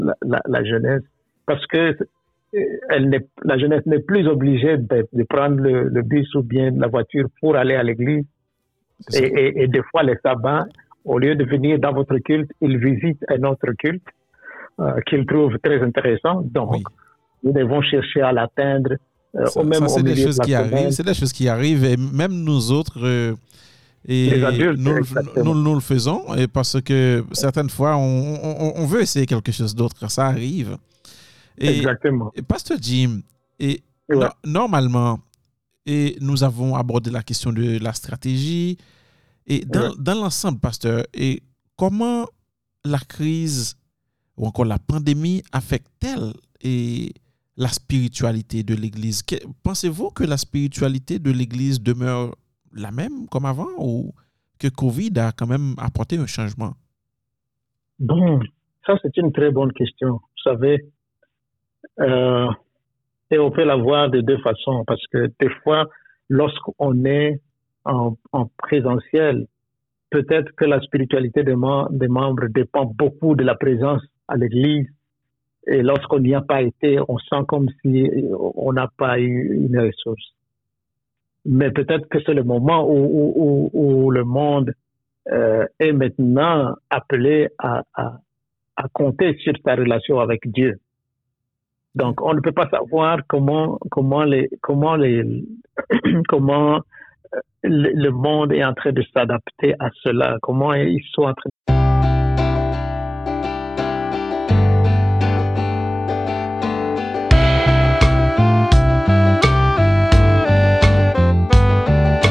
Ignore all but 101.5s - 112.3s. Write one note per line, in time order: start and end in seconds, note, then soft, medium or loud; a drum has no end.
101.67 104.46 C2 medium
101.67 102.03 C3 medium
101.67 102.01 G3 medium
101.67 102.01 D4 medium
101.67 102.02 E4 medium
101.67 102.03 G4 medium
102.02 102.36 G3 medium
102.02 102.36 D4 medium
102.02 102.37 E4 medium
102.02 102.38 G4 medium
102.37 102.55 C3 medium
102.37 102.55 G3 medium
102.37 102.56 D4 medium
102.37 102.55 E4 medium
102.37 102.54 G4 medium
102.55 102.72 D4 soft
102.55 102.73 E4 soft
102.55 102.73 G4 soft
102.72 103.26 G3 soft
102.72 103.26 D4 medium
102.72 103.26 E4 medium
102.72 103.25 G4 medium
103.26 103.43 D4 soft
103.26 103.43 E4 soft
103.26 103.43 G4 soft
103.43 103.76 G3 medium
103.43 103.77 D4 medium
103.43 103.77 E4 medium
103.43 103.78 G4 medium
103.77 104.14 C3 medium
103.77 104.11 G3 medium
103.77 104.12 D4 medium
103.77 104.12 E4 medium
103.77 104.13 G4 medium
104.12 104.31 G3 soft
104.12 104.31 D4 medium
104.12 104.31 E4 medium
104.12 104.30 G4 medium
104.31 104.47 D4 soft
104.31 104.48 E4 soft
104.31 104.48 G4 medium
104.48 107.27 G1 medium
104.48 104.84 G2 medium
104.48 104.84 D3 medium
104.48 104.83 A3 medium
104.48 104.84 B3 medium
104.48 104.84 D4 medium
104.48 104.85 G4 medium
104.84 105.20 A3 medium
104.84 105.20 B3 medium
104.84 105.20 D4 medium
104.84 105.20 G4 medium
105.21 105.38 G2 medium
105.21 105.38 D3 medium
105.21 105.38 A3 medium
105.21 105.38 B3 medium
105.21 105.38 D4 medium
105.21 105.37 G4 medium
105.38 105.54 A3 soft
105.38 105.55 B3 soft
105.38 105.56 D4 soft
105.38 105.55 G4 medium
105.55 106.08 A3 medium
105.55 106.09 B3 medium
105.55 106.08 D4 medium
105.55 106.07 G4 medium
106.08 106.25 A3 soft
106.08 106.26 B3 soft
106.08 106.26 D4 soft
106.08 106.26 G4 medium
106.26 106.61 A3 medium
106.26 106.61 B3 medium
106.26 106.62 D4 medium
106.26 106.62 G4 medium
106.62 106.96 G2 medium
106.62 106.97 D3 medium
106.62 106.95 A3 medium
106.62 106.96 B3 medium
106.62 106.96 D4 medium
106.62 106.97 G4 medium
106.96 107.14 A3 medium
106.96 107.14 B3 medium
106.96 107.14 D4 medium
106.96 107.13 G4 medium
107.14 107.32 A3 soft
107.14 107.32 B3 soft
107.14 107.31 D4 soft
107.14 107.31 G4 soft
107.31 107.56 C2 medium
107.31 107.67 C3 medium
107.31 107.64 G3 medium
107.31 107.65 D4 medium
107.31 107.64 E4 medium
107.31 107.66 E4 medium
107.31 107.67 G4 medium
107.31 kick medium
107.31 crash medium
107.66 107.91 C2 medium
107.66 107.84 G3 soft
107.66 107.84 D4 soft
107.66 107.83 E4 medium
107.66 108.39 E4 medium
107.66 107.82 G4 medium
107.83 108.00 D4 soft
107.83 108.00 E4 soft
107.83 108.01 G4 soft
108.01 108.26 C2 medium
108.01 108.19 C3 medium
108.01 108.19 G3 medium
108.01 108.19 D4 medium
108.01 108.18 E4 medium
108.01 108.17 G4 medium
108.01 kick medium
108.01 cross-stick medium
108.01 closed hi-hat medium
108.19 108.36 D4 soft
108.19 108.37 E4 soft
108.19 108.36 G4 soft
108.36 108.62 A2 medium
108.36 108.89 G3 medium
108.36 108.89 D4 medium
108.36 108.74 F4 medium
108.36 108.87 G4 medium
108.72 108.97 C2 medium
108.72 109.08 E4 medium
108.72 kick loud
108.72 closed hi-hat medium
108.89 109.05 D4 soft
108.89 109.05 E4 soft
108.89 109.06 G4 medium
109.05 109.32 G2 medium
109.05 109.24 G3 medium
109.05 109.24 D4 medium
109.05 109.24 E4 medium
109.05 109.43 E4 medium
109.05 109.23 G4 medium
109.24 109.42 D4 soft
109.24 109.42 E4 soft
109.24 109.42 G4 soft
109.41 109.68 C2 medium
109.41 109.77 C3 medium
109.41 109.75 G3 medium
109.41 109.76 D4 medium
109.41 109.76 E4 medium
109.41 109.78 G4 medium
109.41 109.77 G4 medium
109.41 cross-stick loud
109.41 closed hi-hat medium
109.76 110.02 G1 medium
109.76 110.11 G3 medium
109.76 110.11 D4 medium
109.76 110.46 E4 medium
109.76 110.12 E4 medium
109.76 110.11 G4 medium
110.11 110.37 G1 medium
110.11 110.47 G2 medium
110.11 110.47 D3 medium
110.11 110.45 A3 medium
110.11 110.46 B3 medium
110.11 110.46 D4 medium
110.11 110.47 G4 medium
110.11 kick medium
110.11 closed hi-hat medium
110.45 110.64 A3 soft
110.45 110.63 B3 medium
110.45 111.14 D4 medium
110.45 110.63 D4 medium
110.45 110.62 G4 medium
110.49 110.73 G1 medium
110.63 110.80 A3 soft
110.63 110.80 B3 soft
110.63 110.80 D4 soft
110.63 110.81 G4 soft
110.81 111.07 G1 medium
110.81 110.99 G2 medium
110.81 110.99 D3 medium
110.81 110.99 A3 medium
110.81 110.99 B3 medium
110.81 110.98 D4 medium
110.81 110.97 G4 medium
110.81 kick medium
110.81 cross-stick medium
110.81 closed hi-hat soft
110.98 111.14 A3 soft
110.98 111.18 B3 soft
110.98 111.16 D4 soft
110.98 111.17 G4 soft
111.14 111.42 F2 medium
111.14 111.69 A3 soft
111.14 111.30 C4 medium
111.14 111.69 D4 medium
111.14 111.68 G4 medium
111.50 111.77 G1 medium
111.50 111.89 B3 medium
111.50 kick medium
111.50 closed hi-hat medium
111.69 111.85 A3 soft
111.69 111.86 B3 soft
111.69 111.86 D4 soft
111.69 111.87 G4 soft
111.86 112.13 D2 medium
111.86 112.05 A3 medium
111.86 112.04 B3 medium
111.86 112.04 D4 medium
111.86 112.31 D4 medium
111.86 112.03 G4 medium
112.04 112.21 A3 soft
112.04 112.21 B3 soft
112.04 112.21 D4 soft
112.04 112.21 G4 soft
112.21 112.31 G1 medium
112.21 112.31 G2 medium
112.21 112.31 D3 medium
112.21 112.31 A3 medium
112.21 112.31 B3 medium
112.21 112.31 D4 medium
112.21 112.31 G4 medium
112.21 cross-stick loud
112.21 closed hi-hat medium